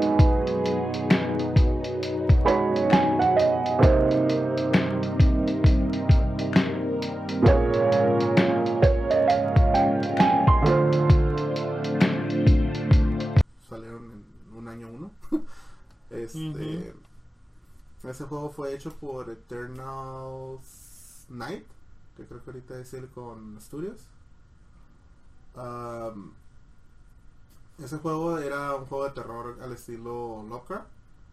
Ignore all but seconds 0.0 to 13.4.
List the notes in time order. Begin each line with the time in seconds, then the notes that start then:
Already playing: F#3 G#3 B3 D#4 F#4 G#4 B4
0.02 closed hi-hat
0.19 kick, closed hi-hat
0.47 closed hi-hat
0.65 closed hi-hat
0.94 closed hi-hat
1.10 finger snap, snare, closed hi-hat
1.39 closed hi-hat
1.55 F#4, kick, closed hi-hat
1.84 closed hi-hat
2.03 closed hi-hat
2.29 kick, closed hi-hat
2.45 G#3 D#4 F#4 C#5 B5, closed hi-hat
2.76 closed hi-hat
2.90 G#5, finger snap, snare, closed hi-hat
3.19 F#5, closed hi-hat
3.36 D#5, closed hi-hat
3.66 closed hi-hat
3.79 C3 A#3 D#4
3.83 G3 C4 D#4 A#4 C5, kick, closed hi-hat
4.11 closed hi-hat
4.30 closed hi-hat
4.58 closed hi-hat
4.74 finger snap, snare, closed hi-hat
5.03 closed hi-hat
5.20 kick, closed hi-hat
5.48 closed hi-hat
5.64 kick, closed hi-hat
5.93 closed hi-hat
6.09 kick, closed hi-hat
6.39 closed hi-hat
6.53 finger snap, snare, closed hi-hat
7.02 closed hi-hat
7.29 closed hi-hat
7.42 A#2 G#3 A#3 C#4 F4 G#4, kick, closed hi-hat
7.48 C#5
7.74 closed hi-hat
7.92 closed hi-hat
8.21 closed hi-hat
8.37 finger snap, snare, closed hi-hat
8.66 closed hi-hat
8.82 C#5, kick, closed hi-hat
9.10 D#5, closed hi-hat
9.27 F5, closed hi-hat
9.56 kick, closed hi-hat
9.74 G5, closed hi-hat
10.03 closed hi-hat
10.17 G#5, finger snap, snare, closed hi-hat
10.47 C6, kick
10.62 D3 A3 D4 F4 C5, closed hi-hat
10.68 C5
10.93 closed hi-hat
11.10 kick, closed hi-hat
11.38 closed hi-hat
11.56 closed hi-hat
11.84 closed hi-hat
12.00 finger snap, snare, closed hi-hat
12.30 closed hi-hat
12.47 kick, closed hi-hat
12.75 closed hi-hat
12.91 kick, closed hi-hat
13.20 closed hi-hat
13.37 kick